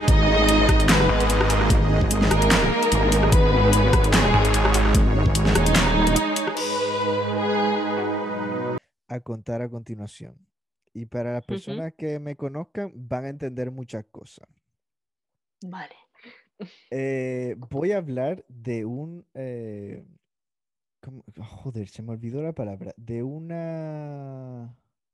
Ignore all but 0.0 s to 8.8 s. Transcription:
0.00 6.53 G#3 medium
0.00 6.53 D#4 medium
0.00 6.53 G#4 medium
0.08 0.67 G#1 medium
0.08 0.82 D#4 medium
0.08 3.31 D#5 medium
0.08 0.82 D#5 loud
0.08 kick loud
0.08 closed hi-hat medium
0.49 closed hi-hat medium
0.69 1.08 G#1 loud
0.69 kick loud
0.69 cross-stick medium
0.69 closed hi-hat medium
0.80 closed hi-hat soft
0.89 1.42 B3 medium
0.89 1.42 B4 medium
0.89 snare loud
0.89 clap medium
0.89 closed hi-hat medium
1.00 cross-stick medium
1.09 1.69 G#1 medium
1.20 closed hi-hat soft
1.30 closed hi-hat medium
1.41 cross-stick medium
1.50 1.71 A#3 medium
1.50 1.71 A#4 medium
1.50 open hi-hat medium
1.61 cross-stick medium
1.70 2.29 G#1 loud
1.70 kick loud
1.70 closed hi-hat medium
2.01 kick medium
2.11 closed hi-hat medium
2.22 snare soft
2.31 2.70 G#1 medium
2.31 3.25 A#3 medium
2.31 3.25 A#4 loud
2.31 cross-stick medium
2.31 closed hi-hat medium
2.42 closed hi-hat medium
2.51 snare loud
2.51 clap loud
2.51 closed hi-hat medium
2.62 cross-stick medium
2.83 closed hi-hat soft
2.92 3.31 G#1 loud
2.92 closed hi-hat medium
3.12 open hi-hat medium
3.23 cross-stick medium
3.32 3.92 G#1 medium
3.32 4.06 B3 medium
3.32 4.06 B4 loud
3.32 6.56 C#5 medium
3.32 kick loud
3.32 closed hi-hat medium
3.73 closed hi-hat medium
3.93 4.32 G#1 loud
3.93 kick loud
3.93 cross-stick medium
3.93 closed hi-hat medium
4.04 closed hi-hat medium
4.13 4.67 G#3 medium
4.13 4.67 G#4 loud
4.13 snare loud
4.13 clap medium
4.13 closed hi-hat medium
4.25 cross-stick medium
4.34 4.93 G#1 medium
4.45 closed hi-hat medium
4.54 closed hi-hat medium
4.65 cross-stick medium
4.74 4.95 F#4 medium
4.74 open hi-hat medium
4.85 cross-stick medium
4.94 5.54 G#1 loud
4.94 kick loud
4.94 closed hi-hat medium
5.26 kick medium
5.35 closed hi-hat medium
5.46 snare soft
5.55 6.16 D#1 loud
5.55 6.49 D#4 loud
5.55 cross-stick medium
5.55 closed hi-hat medium
5.66 closed hi-hat medium
5.76 snare loud
5.76 clap loud
5.76 closed hi-hat medium
5.87 cross-stick medium
6.07 closed hi-hat medium
6.16 closed hi-hat medium
6.36 open hi-hat medium
6.47 cross-stick medium
6.57 8.17 G#2 medium
6.57 8.17 G#3 medium
6.57 8.78 D#4 medium
6.57 8.78 B4 medium
6.57 7.30 B4 medium
6.57 crash medium
7.37 7.91 G#4 medium
7.98 8.19 F#4 medium
8.19 8.78 B2 medium
8.19 8.78 F#3 medium

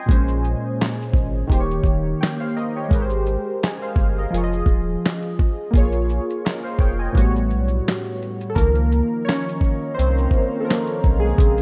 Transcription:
0.00 0.28 D#5 medium
0.00 0.11 G5 medium
0.00 0.27 G#5 medium
0.00 0.11 A#5 soft
0.00 0.12 C6 medium
0.00 0.11 D#6 medium
0.06 0.55 A#1 loud
0.06 1.46 A#2 medium
0.06 1.47 G#3 medium
0.06 kick loud
0.10 1.48 C#4 medium
0.10 1.49 C5 medium
0.10 closed hi-hat medium
0.10 shaker medium
0.28 shaker medium
0.44 shaker soft
0.82 snare loud
0.82 clap medium
0.82 closed hi-hat medium
0.82 shaker medium
1.01 shaker soft
1.13 1.44 G#1 medium
1.13 kick medium
1.13 shaker soft
1.47 1.79 D#1 loud
1.47 2.87 D#3 medium
1.47 2.88 A#3 medium
1.47 kick medium
1.52 2.20 G4 medium
1.52 1.59 C5 medium
1.52 closed hi-hat medium
1.52 shaker medium
1.60 2.20 C#5 medium
1.71 shaker soft
1.84 2.14 D#1 medium
1.84 kick medium
1.84 shaker soft
2.21 2.40 C#5 soft
2.21 2.40 G5 medium
2.21 snare loud
2.21 clap medium
2.21 closed hi-hat medium
2.21 shaker medium
2.40 2.56 C5 medium
2.40 2.55 F5 medium
2.40 shaker soft
2.57 2.75 A#4 medium
2.57 2.75 D#5 medium
2.57 shaker soft
2.76 2.90 G4 medium
2.76 3.10 C#5 medium
2.89 3.37 G#1 loud
2.89 4.29 G#3 medium
2.89 4.30 G4 medium
2.89 kick loud
2.93 3.62 A#4 medium
2.93 3.01 B4 medium
2.93 closed hi-hat medium
2.93 shaker medium
3.02 3.66 C5 medium
3.10 shaker medium
3.26 shaker soft
3.63 3.82 D#5 medium
3.63 3.81 G#5 medium
3.63 snare loud
3.63 clap medium
3.63 closed hi-hat medium
3.63 shaker medium
3.82 4.16 C5 medium
3.82 4.16 F5 medium
3.82 shaker soft
3.96 4.26 G1 medium
3.96 kick medium
3.96 shaker soft
4.18 4.52 A#4 medium
4.18 4.42 D#5 medium
4.30 4.62 F1 loud
4.30 5.70 F3 medium
4.30 5.71 F4 medium
4.34 5.72 G#4 medium
4.34 4.42 C#5 medium
4.34 closed hi-hat medium
4.34 shaker medium
4.43 5.77 D#5 medium
4.53 shaker soft
4.66 4.96 D#1 medium
4.66 kick medium
4.66 shaker soft
5.06 snare loud
5.06 clap medium
5.06 closed hi-hat medium
5.06 shaker medium
5.22 shaker soft
5.39 kick medium
5.39 shaker soft
5.71 6.19 A#1 loud
5.71 7.11 A#3 medium
5.71 7.12 F4 medium
5.71 kick loud
5.75 7.13 G#4 medium
5.75 6.45 C#5 medium
5.75 closed hi-hat medium
5.75 shaker medium
5.92 shaker medium
6.09 shaker soft
6.30 shaker soft
6.45 6.64 A#4 medium
6.45 6.64 D#5 medium
6.45 snare loud
6.45 clap medium
6.45 closed hi-hat medium
6.45 shaker medium
6.64 6.79 C5 medium
6.64 6.79 F5 medium
6.64 shaker soft
6.79 7.08 F1 medium
6.79 6.99 C#5 medium
6.79 6.99 G5 medium
6.79 kick medium
6.79 shaker soft
6.99 7.33 D#5 soft
6.99 7.33 G#5 medium
7.12 7.54 A1 medium
7.12 8.52 A2 medium
7.12 8.53 G3 medium
7.12 8.54 B3 medium
7.12 kick medium
7.17 8.54 F#4 medium
7.17 8.55 C#5 medium
7.17 closed hi-hat medium
7.17 shaker medium
7.36 shaker soft
7.50 7.81 B1 medium
7.50 shaker soft
7.68 shaker soft
7.88 snare loud
7.88 clap medium
7.88 closed hi-hat medium
7.88 shaker medium
8.04 shaker soft
8.22 shaker soft
8.41 shaker soft
8.50 8.56 A4 medium
8.55 9.02 C#2 loud
8.55 9.05 D#3 medium
8.55 9.05 F3 soft
8.55 9.24 A#3 medium
8.55 9.28 A#4 loud
8.55 11.62 A#4 medium
8.55 11.36 D#5 medium
8.55 11.62 F5 medium
8.55 11.62 A#5 medium
8.55 kick loud
8.55 closed hi-hat medium
8.55 shaker medium
8.75 shaker medium
8.92 shaker medium
9.25 9.94 C#4 medium
9.25 9.99 C#5 loud
9.29 snare loud
9.29 clap medium
9.29 closed hi-hat medium
9.29 shaker medium
9.49 shaker soft
9.61 kick medium
9.61 shaker soft
9.94 10.58 C4 medium
9.94 10.62 C5 loud
9.99 10.27 C2 medium
9.99 closed hi-hat medium
9.99 shaker medium
10.18 shaker soft
10.31 10.65 D#3 soft
10.31 10.65 F3 soft
10.31 10.65 A#3 medium
10.31 kick medium
10.31 shaker soft
10.60 10.67 A4 medium
10.65 11.23 A#4 medium
10.69 11.20 A#3 medium
10.69 snare loud
10.69 clap medium
10.69 closed hi-hat medium
10.69 shaker medium
10.87 shaker soft
11.04 11.33 B1 medium
11.04 kick medium
11.04 shaker soft
11.20 11.62 G#4 medium
11.24 11.38 G#3 medium
11.38 11.62 A#1 loud
11.38 11.62 C#3 medium
11.38 11.62 G#3 soft
11.38 11.62 C4 medium
11.38 11.62 G#5 medium
11.38 kick loud
11.38 closed hi-hat medium
11.38 shaker medium
11.58 shaker medium

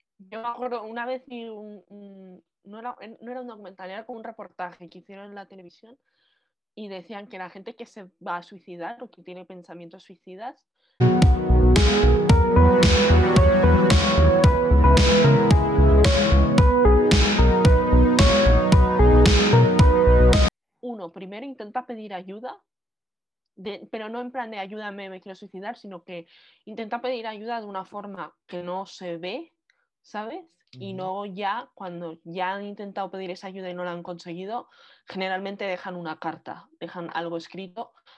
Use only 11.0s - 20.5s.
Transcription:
11.00 12.25 D#3 medium
11.00 12.25 F#3 medium
11.00 12.25 B3 medium
11.00 11.75 F#4 medium
11.22 11.34 B1 loud
11.22 kick loud
11.49 11.61 B1 loud
11.62 11.74 B1 loud
11.76 11.87 B1 loud
11.76 12.31 G#4 medium
11.76 kick loud
11.76 snare loud
12.03 12.14 B1 medium
12.29 12.41 E2 loud
12.29 16.54 E3 medium
12.29 14.42 F#3 medium
12.29 14.42 G3 medium
12.29 14.42 B3 medium
12.29 14.42 F#4 medium
12.29 12.58 A#4 loud
12.29 kick loud
12.56 12.68 E2 loud
12.56 13.38 B4 loud
12.83 12.94 E2 loud
12.83 kick loud
12.83 snare loud
13.10 13.21 E2 loud
13.36 13.48 E2 loud
13.36 13.63 C#5 loud
13.36 kick loud
13.63 13.75 E2 loud
13.63 13.92 B4 loud
13.90 14.02 D#2 loud
13.90 14.45 C#5 medium
13.90 kick loud
13.90 snare loud
14.17 14.28 D#2 medium
14.44 14.55 C#2 loud
14.44 16.56 C#3 medium
14.44 16.56 G#3 medium
14.44 20.48 B3 medium
14.44 16.56 E4 medium
14.44 14.83 B4 loud
14.44 kick loud
14.70 14.82 C#2 loud
14.84 14.95 C#2 loud
14.84 15.21 B4 loud
14.97 15.09 C#2 loud
14.97 kick loud
14.97 snare loud
15.24 15.36 C#3 loud
15.24 15.52 A#4 medium
15.51 15.62 C#2 loud
15.51 16.04 G#4 loud
15.51 kick loud
15.78 15.89 C#2 loud
15.91 16.02 C#2 loud
16.04 16.16 C#2 loud
16.04 16.59 C#5 loud
16.04 kick loud
16.04 snare loud
16.31 16.43 C#2 loud
16.58 16.69 B1 loud
16.58 20.48 F#3 medium
16.58 20.48 D#4 medium
16.58 16.86 B4 loud
16.58 kick loud
16.85 16.96 B1 loud
16.85 17.40 G#4 loud
17.11 17.23 B1 loud
17.11 kick loud
17.11 snare loud
17.38 17.50 B1 loud
17.38 17.65 A#4 medium
17.65 17.76 B1 loud
17.65 18.20 B4 loud
17.65 kick loud
17.92 18.03 B1 loud
18.19 18.30 A#1 loud
18.19 18.72 C#5 loud
18.19 kick loud
18.19 snare loud
18.45 18.57 A#1 medium
18.72 18.84 B1 loud
18.72 18.97 B4 loud
18.72 kick loud
18.99 19.11 B1 loud
18.99 19.54 G#4 loud
19.12 19.24 B1 medium
19.26 19.37 B1 loud
19.26 kick loud
19.26 snare loud
19.53 19.64 B2 loud
19.53 19.81 A#4 loud
19.79 19.91 B1 loud
19.79 20.33 B4 loud
19.79 kick loud
20.06 20.18 B1 loud
20.19 20.31 B1 loud
20.33 20.45 B1 loud
20.33 20.48 D#5 loud
20.33 kick loud
20.33 snare loud

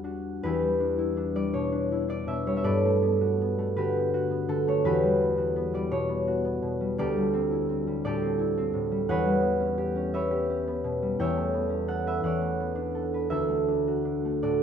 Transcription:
0.00 0.43 E2 soft
0.00 0.61 G3 soft
0.00 0.79 D4 soft
0.00 0.42 B4 soft
0.00 0.60 D5 medium
0.00 1.83 B5 medium
0.00 0.58 D6 medium
0.04 0.47 F#4 soft
0.43 2.68 E2 medium
0.43 0.97 E4 medium
0.43 3.76 G4 medium
0.43 2.63 B4 medium
0.62 1.34 G3 soft
0.80 1.16 D4 soft
0.98 1.91 E4 soft
1.17 1.71 D4 soft
1.35 2.46 G3 soft
1.35 1.67 D5 medium
1.53 2.26 B2 soft
1.53 2.46 C#5 medium
1.72 2.07 D4 soft
1.92 2.69 E4 soft
2.08 4.88 D4 soft
2.08 2.41 D5 medium
2.27 2.68 B2 soft
2.27 2.56 E5 medium
2.47 5.02 G3 soft
2.47 2.67 C#5 medium
2.57 2.70 E5 medium
2.63 4.88 G2 medium
2.63 4.48 A4 medium
2.63 3.75 B4 medium
2.63 4.88 D5 medium
2.85 3.57 A3 soft
3.02 3.40 B3 soft
3.21 3.77 F#4 soft
3.41 3.95 B3 soft
3.58 4.66 A3 soft
3.76 4.47 D3 soft
3.76 4.13 F#4 medium
3.76 4.85 G4 medium
3.76 4.84 B4 medium
3.96 4.30 B3 soft
4.14 4.85 F#4 soft
4.31 5.20 B3 soft
4.48 4.88 D3 soft
4.48 4.88 A4 medium
4.67 4.88 A3 soft
4.67 4.99 C#5 medium
4.85 7.01 E2 medium
4.85 5.36 F#4 medium
4.85 6.98 G4 medium
4.85 7.01 B4 medium
5.03 5.73 G3 soft
5.21 5.55 B3 soft
5.38 6.26 F#4 soft
5.56 6.08 B3 soft
5.74 6.79 G3 medium
5.74 6.05 D5 medium
5.91 6.61 B2 soft
5.91 7.72 C#5 medium
6.09 6.43 B3 soft
6.28 7.01 F#4 soft
6.45 7.01 B3 soft
6.62 7.01 B2 soft
6.81 7.15 G3 soft
6.98 9.11 D2 medium
6.98 8.05 G4 medium
6.98 8.05 A4 medium
6.98 8.03 D5 medium
7.17 7.86 G3 soft
7.33 7.68 C4 soft
7.52 8.37 E4 soft
7.69 8.21 C4 soft
7.87 8.90 G3 soft
8.04 8.72 A2 soft
8.04 9.76 G4 medium
8.04 9.13 A4 medium
8.04 9.12 D5 medium
8.22 8.56 C4 soft
8.39 12.26 E4 soft
8.57 9.12 C4 soft
8.73 9.11 A2 soft
8.91 9.25 G3 soft
9.09 11.19 E2 medium
9.09 10.13 B4 medium
9.09 10.14 C#5 medium
9.09 10.86 F#5 loud
9.26 11.01 G3 soft
9.41 10.13 B3 medium
9.60 9.94 C#4 soft
9.78 10.30 G4 medium
9.95 10.49 C#4 soft
10.14 10.66 B3 soft
10.14 12.06 B4 medium
10.14 11.19 C#5 medium
10.14 11.20 E5 medium
10.31 12.26 G4 medium
10.50 11.68 C#4 soft
10.67 11.52 B3 soft
10.84 11.21 B2 soft
11.02 12.27 G3 soft
11.20 12.22 E2 medium
11.20 12.24 C#5 medium
11.20 12.06 E5 medium
11.20 12.27 G5 medium
11.37 12.40 A3 soft
11.54 12.59 B3 soft
11.69 13.33 C#4 soft
11.88 12.94 A4 soft
11.88 12.18 F#5 medium
12.07 13.13 B4 soft
12.07 12.37 E5 medium
12.23 13.34 E2 medium
12.23 13.34 C#5 medium
12.23 14.41 D5 medium
12.23 14.62 F#5 medium
12.41 13.47 A3 soft
12.60 13.34 B3 soft
12.75 13.67 D4 soft
12.95 13.30 A4 soft
13.14 13.34 B4 soft
13.30 14.62 D2 medium
13.30 14.42 A4 medium
13.30 14.62 E5 medium
13.49 14.24 A3 soft
13.68 14.04 D4 soft
13.88 14.43 F#4 soft
14.05 14.62 D4 soft
14.25 14.62 A3 soft
14.43 14.62 A2 soft
14.43 14.62 F#4 soft
14.43 14.62 A4 medium
14.43 14.62 D5 medium

